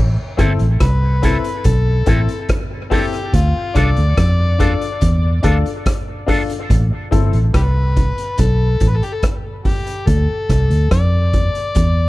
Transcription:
Already playing: fingered electric bass A1
0.37 fingered electric bass G1, grand piano C4 E4 A4, clean electric guitar C4 E4 A4, kick, cross-stick, closed hi-hat
0.59 fingered electric bass A1, closed hi-hat
0.80 fingered electric bass C2, harmonica B4, kick, cross-stick, closed hi-hat
1.22 grand piano C4 E4 A4, clean electric guitar C4 E4 A4, kick, closed hi-hat
1.44 closed hi-hat
1.64 fingered electric bass B1, harmonica A4, kick, closed hi-hat
2.06 fingered electric bass A1, grand piano C4 E4 A4, clean electric guitar C4 E4 A4, kick, closed hi-hat
2.29 closed hi-hat
2.49 kick, cross-stick, closed hi-hat
2.90 grand piano C4 E4 A4, clean electric guitar C4 E4 A4, harmonica D4 G4, kick, open hi-hat
3.13 closed hi-hat
3.33 fingered electric bass D2, harmonica F4, kick, closed hi-hat
3.74 fingered electric bass C2, grand piano D4 F4 A4, clean electric guitar D4 F4 A4, harmonica D5, kick, cross-stick, closed hi-hat
3.97 fingered electric bass D2, closed hi-hat
4.17 fingered electric bass F2, kick, cross-stick, closed hi-hat
4.58 clean electric guitar D4 F4 A4, grand piano D4 F4 A4, kick, closed hi-hat
4.81 closed hi-hat
5.01 fingered electric bass E2, kick, closed hi-hat
5.43 fingered electric bass D2, clean electric guitar D4 F4 A4, grand piano D4 F4 A4, kick, closed hi-hat
5.66 closed hi-hat
5.86 kick, cross-stick, closed hi-hat
6.26 grand piano D4 F4 A4, clean electric guitar D4 F4 A4, kick, open hi-hat
6.50 closed hi-hat
6.70 fingered electric bass A1, kick, closed hi-hat
7.11 fingered electric bass G1, grand piano C4 E4 A4, kick, closed hi-hat
7.33 fingered electric bass A1, closed hi-hat
7.54 fingered electric bass C2, harmonica G4 B4, kick, cross-stick, closed hi-hat
7.96 kick, closed hi-hat
8.18 closed hi-hat
8.38 fingered electric bass B1, harmonica A4, kick, closed hi-hat
8.80 fingered electric bass A1, kick, closed hi-hat
8.88 harmonica B4
8.97 harmonica A4
9.03 harmonica G4, closed hi-hat
9.13 harmonica A4
9.23 kick, cross-stick, closed hi-hat
9.65 harmonica G4, kick, open hi-hat
9.87 closed hi-hat
10.07 fingered electric bass D2, harmonica A4, kick, closed hi-hat
10.49 fingered electric bass C2, kick, cross-stick, closed hi-hat
10.70 fingered electric bass D2, closed hi-hat
10.91 fingered electric bass F2, harmonica D5, kick, cross-stick, closed hi-hat
11.33 kick, closed hi-hat
11.55 closed hi-hat
11.75 fingered electric bass E2, kick, closed hi-hat

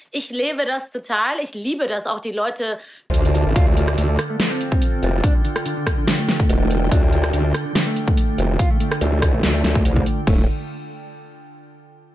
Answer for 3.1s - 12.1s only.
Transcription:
Already playing: wobble bass D2, ambient pad D3 D4 F4 A4 A5, clean electric guitar C5
3.14 closed hi-hat
3.25 wobble bass D2, closed hi-hat
3.35 closed hi-hat
3.46 wobble bass A1
3.56 wobble bass D2, clean electric guitar F4, ambient pad G5, kick, closed hi-hat
3.67 clean electric guitar A3
3.77 clean electric guitar A3, closed hi-hat
3.88 cross-stick, closed hi-hat
3.98 wobble bass D2, clean electric guitar A3, closed hi-hat
4.09 clean electric guitar A3
4.19 cross-stick, closed hi-hat
4.30 clean electric guitar A3
4.40 clean electric guitar A3, snare, closed hi-hat
4.51 clean electric guitar C4
4.61 closed hi-hat
4.72 kick
4.82 closed hi-hat
5.03 wobble bass F1, closed hi-hat
5.24 clean electric guitar D4, kick, closed hi-hat
5.35 clean electric guitar D3
5.45 clean electric guitar D3, closed hi-hat
5.56 cross-stick, closed hi-hat
5.66 clean electric guitar D3, closed hi-hat
5.77 clean electric guitar D3
5.87 kick, cross-stick, closed hi-hat
5.98 clean electric guitar D3
6.08 clean electric guitar D3, snare, closed hi-hat
6.19 clean electric guitar A3
6.29 snare, closed hi-hat
6.40 kick
6.50 wobble bass E1, closed hi-hat
6.71 closed hi-hat
6.91 wobble bass D2, clean electric guitar D4, kick, closed hi-hat
7.03 clean electric guitar D3
7.13 clean electric guitar D3, closed hi-hat
7.24 cross-stick, closed hi-hat
7.33 wobble bass D2, clean electric guitar D3, closed hi-hat
7.45 clean electric guitar D3
7.54 cross-stick, closed hi-hat
7.66 clean electric guitar D3
7.75 clean electric guitar D3, snare, closed hi-hat
7.87 clean electric guitar A3
7.96 closed hi-hat
8.08 kick
8.17 closed hi-hat
8.38 wobble bass F1, closed hi-hat
8.59 clean electric guitar F4, kick, closed hi-hat
8.71 clean electric guitar A3
8.80 clean electric guitar A3, closed hi-hat
8.92 cross-stick, closed hi-hat
9.01 wobble bass D2, clean electric guitar A3, closed hi-hat
9.12 clean electric guitar A3
9.22 kick, cross-stick, closed hi-hat
9.33 clean electric guitar A3
9.43 wobble bass D2, clean electric guitar A3, snare, closed hi-hat
9.54 clean electric guitar A3
9.64 wobble bass D2, snare, closed hi-hat
9.75 kick
9.85 wobble bass C2, closed hi-hat
9.96 kick
10.06 closed hi-hat
10.27 wobble bass D1, clean electric guitar A3, kick, crash

